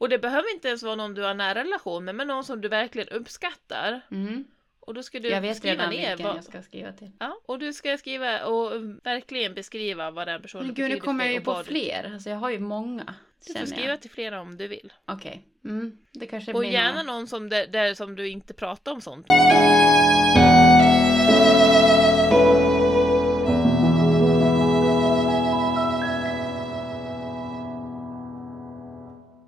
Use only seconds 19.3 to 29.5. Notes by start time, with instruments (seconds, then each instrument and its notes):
Already playing: grand piano E1 E2 G#3 D4 E4, violin F#5
19.50 grand piano G#3 D4 E4, violin G#5
20.35 grand piano E1 E2, violin F#5
20.80 violin E5
21.28 grand piano A3 C#4 E4
22.30 grand piano A3 C#4 E4, violin B4
23.46 grand piano E2, violin E5
23.65 grand piano B2
23.83 grand piano E3
24.01 grand piano G#3
24.20 grand piano B3
24.41 grand piano E4
24.61 grand piano G#4
24.82 grand piano B4
25.05 grand piano E5
25.28 grand piano G#5
25.52 grand piano B5
25.76 grand piano E6
26.02 grand piano G#6
26.26 grand piano B6